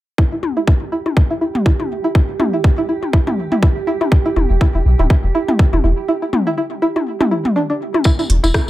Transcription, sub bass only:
4.36 E1
4.50 E1
4.75 E1
4.85 B1
4.99 D1
5.24 E1
5.73 E1
5.84 E1
8.30 E1
8.44 E1

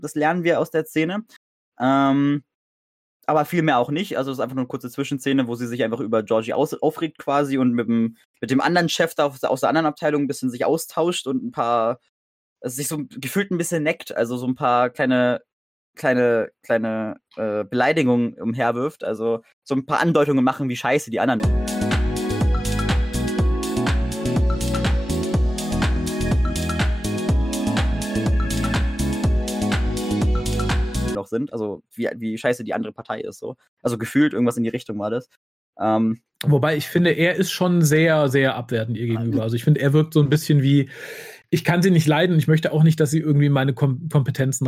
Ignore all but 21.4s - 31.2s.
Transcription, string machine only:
21.44 F#4 B4 G#5
23.39 E3 C#5 A5
25.34 D#5 G#5
27.29 C#5 G#5 A5
29.24 F#4 B4 G#5

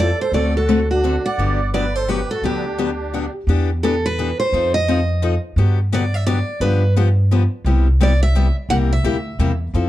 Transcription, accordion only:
0.00 A4
0.20 A4
0.34 A4
0.55 F#4
0.90 D4
1.25 D5
1.74 B4
1.95 A4
2.07 G4
2.29 F#4
2.44 D4

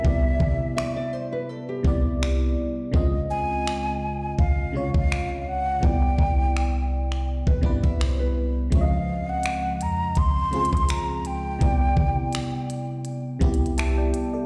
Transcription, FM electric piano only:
0.02 C3 G3 B3 E4
0.07 D5
1.83 C3 G3 B3 E4
1.87 D5
2.91 C#3 G#3 C4 F4
2.96 D#5
4.72 C3 C#3 G#3 F4
4.77 C#5
5.80 C3 G3 B3 E4
5.85 D5
7.61 C3 G3 B3 E4
7.66 B4
8.70 C#3 F3 G#3 C4
8.74 C#5
8.81 D#5
10.51 C#3 G#3 C4 F4
10.55 G#4
11.59 C3 G3 B3 E4
11.63 D5
13.39 C3 G3 B3 E4
13.44 G4
13.78 E5 A5
13.97 D5 G5
14.33 A4 D5

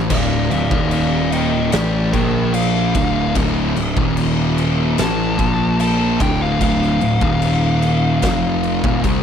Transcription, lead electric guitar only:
0.10 D5 F5
0.51 D5 F5
0.92 D5 F5
1.32 D#5 G5
1.73 D5 G5
2.13 A#4 G5
2.55 F5
5.00 A5
5.81 A5
6.22 G5
6.42 F5
6.63 F5

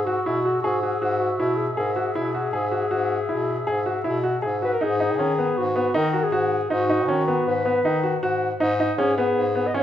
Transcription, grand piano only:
0.07 F#4
0.26 E4
0.45 F#4
0.64 G#4
0.83 F#4
1.02 F#4
1.40 E4
1.77 G#4
1.96 F#4
2.15 E4
2.34 F#4
2.53 G#4
2.72 F#4
2.91 F#4
3.29 E4
3.67 G#4
3.86 F#4
4.04 E4
4.23 F#4
4.42 G#4
4.62 F#4
4.81 D#4
5.00 D#4
5.19 C#4
5.38 B3
5.76 B3
5.94 D#4
6.13 F#4
6.32 F#4
6.70 D#4
6.89 D#4
7.08 C#4
7.28 B3
7.65 B3
7.85 D#4
8.03 F#4
8.23 F#4
8.60 D#4
8.80 D#4
8.98 C#4
9.18 B3
9.55 B3
9.74 C#4

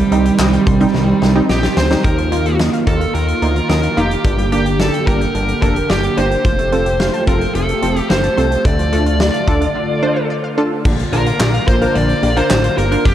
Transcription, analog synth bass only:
0.12 C2
0.39 C2
0.67 C2
0.94 C2
1.22 C2
1.49 A#1
1.77 D2
2.04 D#2
2.87 D#2
3.14 D#2
3.42 D2
3.70 D#2
3.97 F1
4.25 G1
5.07 G1
5.35 G1
5.62 F1
5.90 G1
6.17 G1
6.45 F1
7.27 F1
7.55 F1
7.82 F1
8.10 G1
8.38 C2
8.65 D2
9.48 D2
10.85 A#1
11.13 A#1
11.40 A#1
11.68 A#1
11.95 A#1
12.23 A#1
12.50 A1
12.78 G1
13.05 F1

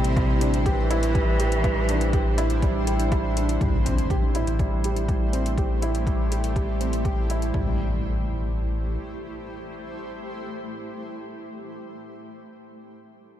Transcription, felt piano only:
Already playing: G3 G4
0.17 G3
0.41 D4
0.66 G4
0.90 E4
1.15 G3
1.39 G4
1.64 G3
1.89 D4
2.13 G4
2.38 E4
2.63 G3
2.87 G4
3.12 G3
3.36 D4
3.61 G3
3.86 C4
4.10 G4
4.35 E4
4.60 G3
4.84 G4
5.09 G3
5.33 C4
5.58 G4
5.82 E4
6.07 G3
6.31 G4
6.56 G3
6.81 C4
7.05 G4
7.30 E4
7.54 G3

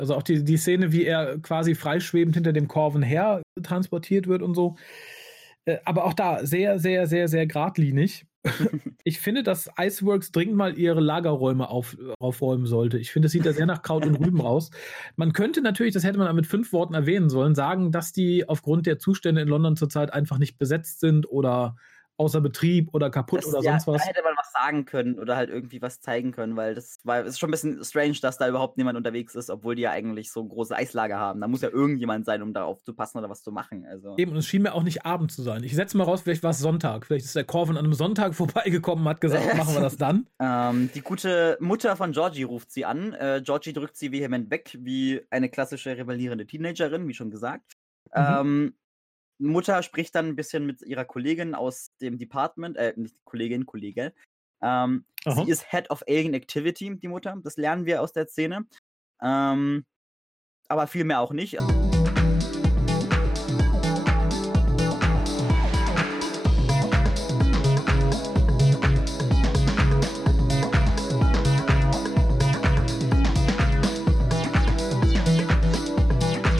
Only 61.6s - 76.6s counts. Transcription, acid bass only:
61.69 E4
61.82 E3
61.93 E3
62.06 G3
62.17 E3
62.40 E4
62.64 E3
62.88 E3
63.01 E4
63.12 E3
63.25 E2
63.59 E4
63.72 E3
63.83 E3
63.96 G3
64.07 E3
64.31 E4
64.55 E3
64.79 E3
64.91 E4
65.02 E3
65.15 E2
65.50 E4
65.63 E3
65.74 E4
65.87 E3
65.98 E3
66.22 E4
66.45 C#3
66.69 C#3
66.82 C#4
66.93 C#3
67.06 C#2
67.40 C#4
67.53 C#3
67.64 C#3
67.77 E3
67.88 C#3
68.12 C#4
68.36 C#3
68.60 C#3
68.72 C#4
68.83 C#3
68.96 C#2
69.31 C#4
69.44 C#3
69.55 C#3
69.67 E3
69.78 C#3
70.02 C#4
70.26 C#3
70.50 C#3
70.63 C#4
70.74 C#3
70.86 C#2
71.21 C#4
71.34 C#3
71.45 C#3
71.58 E3
71.69 C#3
71.93 C#4
72.17 C#3
72.40 C#3
72.53 C#4
72.64 C#3
72.77 C#2
73.12 C#4
73.25 C#3
73.36 C#3
73.48 E3
73.59 C#3
73.83 C#4
74.07 E3
74.31 E3
74.44 E4
74.55 E3
74.68 E2
75.02 E4
75.15 E3
75.26 E3
75.39 G3
75.50 E3
75.63 E3
75.74 E4
75.98 E3
76.21 E3
76.34 E4
76.45 E3

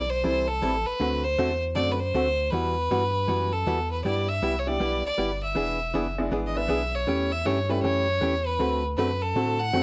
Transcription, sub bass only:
Already playing: B1
0.25 C2
0.63 A1
0.87 A1
1.00 D2
1.38 E2
1.76 F#2
2.14 D2
2.53 E2
2.91 G2
3.29 F#2
3.67 E2
4.05 G2
4.42 C2
4.80 B1
5.06 B1
5.18 G1
5.56 E1
5.94 F#1
6.32 G#1
6.69 B1
7.08 E2
7.46 G2
7.84 F#2
8.22 E2
8.60 D2
8.98 F#2
9.35 A2
9.73 F#2

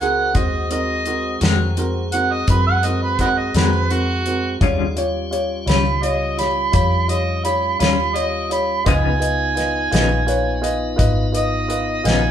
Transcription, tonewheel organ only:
Already playing: C4 F#4 A#4
0.37 G#3 C4 F#4
4.61 G#3 D4 F#4
4.97 G3 C#4 F4
8.86 B3 D#4 F4

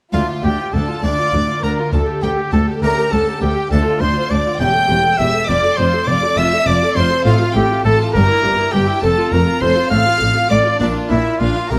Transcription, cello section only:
0.13 D2
0.43 D2
0.73 D2
1.03 D2
1.33 D2
1.63 D2
1.93 D2
2.23 D2
2.53 D2
2.82 D2
3.12 D2
3.41 D2
3.71 D2
4.01 D2
4.30 D2
4.60 E2
4.89 E2
5.19 E2
5.48 F2
5.78 F2
6.07 F2
6.37 F2
6.66 F2
6.96 F2
7.25 A2
7.55 A2
7.85 A2
8.15 G2
8.44 G2
8.74 G2
9.03 F2
9.33 F2
9.62 F2
9.91 A2
10.21 A2
10.51 A2
10.80 A#2
11.11 A#2
11.40 A#2
11.70 C3

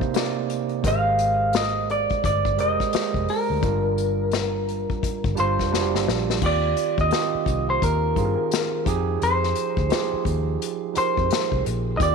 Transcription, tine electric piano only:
Already playing: C3 A#3 D#4 C5 D5
0.13 C3 A#3 D#4 D5
0.83 G#3 G4 A#4 C5 D#5
2.57 G#3 G4 A#4 C5 D5
2.92 G#3 G4 A#4 C5 D#5
3.62 G3 D4 F4 A#4
5.35 G3 D4 F4 C5
5.71 G3 D4 F4
5.75 F#4
5.81 G4
6.40 D#3 C4 F4 G4
7.10 D#3 C4 F4 G4
8.15 D#3 C4 F4 G#4
8.25 A#4
8.85 F3 D#4 G4 G#4
9.89 F3 D#4 G4 G#4
10.94 F3 D#4 G4 A#4
11.98 D#3 C4 F4 G4

